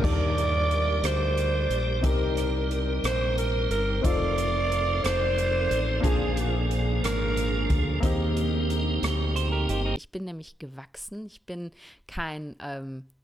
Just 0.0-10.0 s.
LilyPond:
<<
  \new Staff \with { instrumentName = "Alto saxophone" } { \time 6/8 \key ees \major \tempo 4. = 60 d''4. c''4. | bes'4 r8 c''8 bes'8 bes'8 | d''4. c''4. | aes'4 r8 bes'4 r8 |
r2. | }
  \new Staff \with { instrumentName = "Clean electric guitar" } { \time 6/8 \key ees \major r2. | r2. | r2. | r2. |
r2 c''16 <g' bes'>16 <ees' g'>16 <c' ees'>16 | }
  \new Staff \with { instrumentName = "Grand piano" } { \time 6/8 \key ees \major << { <f' bes'>16 r2 r8. | r2. | r2. | r2. |
r2. | } \\ { <d' ees' g' a' bes'>2. | <c' ees' g' bes'>2. | <c' ees' f' a'>2. | <bes d' f' aes'>2. |
<bes c' ees' g'>2. | } >> }
  \new Staff \with { instrumentName = "Grand piano" } { \clef bass \time 6/8 \key ees \major ees4. r4. | c4. r4. | r2. | bes,4. r4. |
ees4. r4. | }
  \new Staff \with { instrumentName = "Tonewheel organ" } { \time 6/8 \key ees \major << { <g g' bes' d''>2. | <g c' ees' a' bes'>2. | <f c' ees' a'>2. | <f bes d' aes'>2. |
<bes c' ees' g'>2. | } \\ { d'16 r2 r8. | r2. | r2. | r2. |
r2. | } >> }
  \new Staff \with { instrumentName = "Fingered electric bass" } { \clef bass \time 6/8 \key ees \major ees,4. d,4 bes,,8 | c,4. bes,,4 g,,8 | f,,4. f,,4 a,,8 | bes,,4. aes,,4 d,8 |
ees,4. d,4 g,,8 | }
  \new DrumStaff \with { instrumentName = "Drums" } \drummode { \time 6/8 <cymc bd>8 hh8 hh8 <hh ss>8 hh8 hh8 | <hh bd>8 <hh ss>8 hh8 <hh ss>8 hh8 hh8 | <hh bd>8 hh8 hh8 <hh ss>8 hh8 hh8 | <hh bd>8 hh8 hh8 <hh ss>8 hh8 <hh bd>8 |
<hh bd>8 hh8 hh8 <hh ss>8 hh8 hh8 | }
>>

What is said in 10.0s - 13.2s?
Ich bin nämlich gewachsen. Ich bin kein ähm,